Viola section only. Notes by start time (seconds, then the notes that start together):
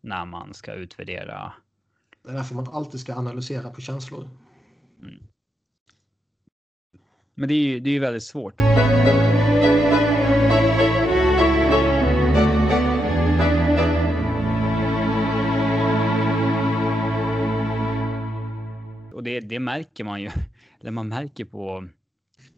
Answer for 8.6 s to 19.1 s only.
8.76 G#4 B4
9.05 G#4 B4
9.63 G#4 B4
9.91 G#4 B4
10.50 A4 C#5
10.79 A4 C#5
11.38 A4 C#5
11.71 A4 C#5
12.36 A4 D5
12.69 A4 D5
13.39 G#4 B4
13.77 G#4 B4
14.14 C#4